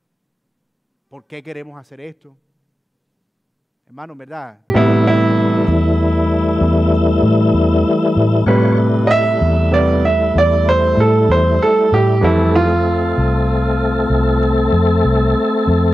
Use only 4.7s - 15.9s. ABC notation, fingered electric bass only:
X:1
M:12/8
L:1/8
Q:3/8=64
K:Am
V:1 name="Fingered electric bass" clef=bass
A,,3 E,,3 E,,2 A,, E,, z A,, | A,,3 E,,3 E,,2 A,, E,, z A,, | F,,3 C,,3 C,,2 F,, C,, z F,, |]